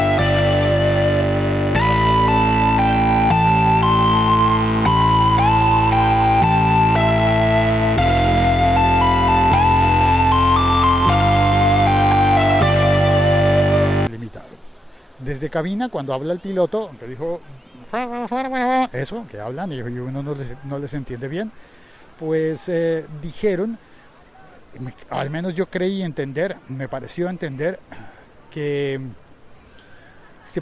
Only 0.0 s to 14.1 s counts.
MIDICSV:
0, 0, Header, 1, 3, 480
1, 0, Start_track
1, 0, Tempo, 517241
1, 180, Time_signature, 3, 2, 24, 8
1, 13057, End_track
2, 0, Start_track
2, 0, Title_t, "Lead electric guitar"
2, 0, Program_c, 0, 29
2, 0, Note_on_c, 0, 76, 65
2, 171, Note_off_c, 0, 76, 0
2, 175, Note_on_c, 0, 74, 55
2, 1105, Note_off_c, 0, 74, 0
2, 1631, Note_on_c, 0, 83, 62
2, 2117, Note_on_c, 0, 81, 58
2, 2126, Note_off_c, 0, 83, 0
2, 2585, Note_off_c, 0, 81, 0
2, 2589, Note_on_c, 0, 79, 61
2, 3071, Note_off_c, 0, 79, 0
2, 3075, Note_on_c, 0, 81, 69
2, 3522, Note_off_c, 0, 81, 0
2, 3555, Note_on_c, 0, 84, 69
2, 4240, Note_off_c, 0, 84, 0
2, 4512, Note_on_c, 0, 83, 79
2, 4962, Note_off_c, 0, 83, 0
2, 5006, Note_on_c, 0, 81, 74
2, 5450, Note_off_c, 0, 81, 0
2, 5500, Note_on_c, 0, 79, 73
2, 5938, Note_off_c, 0, 79, 0
2, 5972, Note_on_c, 0, 81, 71
2, 6458, Note_on_c, 0, 76, 53
2, 6461, Note_off_c, 0, 81, 0
2, 7133, Note_off_c, 0, 76, 0
2, 7408, Note_on_c, 0, 77, 61
2, 8134, Note_on_c, 0, 81, 65
2, 8145, Note_off_c, 0, 77, 0
2, 8365, Note_on_c, 0, 83, 68
2, 8374, Note_off_c, 0, 81, 0
2, 8609, Note_off_c, 0, 83, 0
2, 8614, Note_on_c, 0, 81, 68
2, 8843, Note_off_c, 0, 81, 0
2, 8855, Note_on_c, 0, 81, 76
2, 9577, Note_on_c, 0, 84, 74
2, 9586, Note_off_c, 0, 81, 0
2, 9804, Note_off_c, 0, 84, 0
2, 9807, Note_on_c, 0, 86, 84
2, 10048, Note_off_c, 0, 86, 0
2, 10058, Note_on_c, 0, 84, 76
2, 10293, Note_off_c, 0, 84, 0
2, 10297, Note_on_c, 0, 77, 77
2, 11013, Note_on_c, 0, 79, 70
2, 11024, Note_off_c, 0, 77, 0
2, 11234, Note_off_c, 0, 79, 0
2, 11245, Note_on_c, 0, 79, 76
2, 11461, Note_off_c, 0, 79, 0
2, 11478, Note_on_c, 0, 76, 64
2, 11712, Note_off_c, 0, 76, 0
2, 11716, Note_on_c, 0, 74, 65
2, 12868, Note_off_c, 0, 74, 0
2, 13057, End_track
3, 0, Start_track
3, 0, Title_t, "Picked electric bass"
3, 0, Program_c, 1, 34
3, 0, Note_on_c, 1, 31, 52
3, 149, Note_off_c, 1, 31, 0
3, 178, Note_on_c, 1, 31, 54
3, 1598, Note_off_c, 1, 31, 0
3, 1622, Note_on_c, 1, 33, 51
3, 3042, Note_off_c, 1, 33, 0
3, 3065, Note_on_c, 1, 33, 55
3, 4485, Note_off_c, 1, 33, 0
3, 4515, Note_on_c, 1, 33, 57
3, 5930, Note_off_c, 1, 33, 0
3, 5958, Note_on_c, 1, 33, 59
3, 7371, Note_off_c, 1, 33, 0
3, 7400, Note_on_c, 1, 29, 58
3, 8809, Note_off_c, 1, 29, 0
3, 8831, Note_on_c, 1, 29, 62
3, 10242, Note_off_c, 1, 29, 0
3, 10272, Note_on_c, 1, 31, 62
3, 11678, Note_off_c, 1, 31, 0
3, 11702, Note_on_c, 1, 31, 62
3, 13057, Note_off_c, 1, 31, 0
3, 13057, End_track
0, 0, End_of_file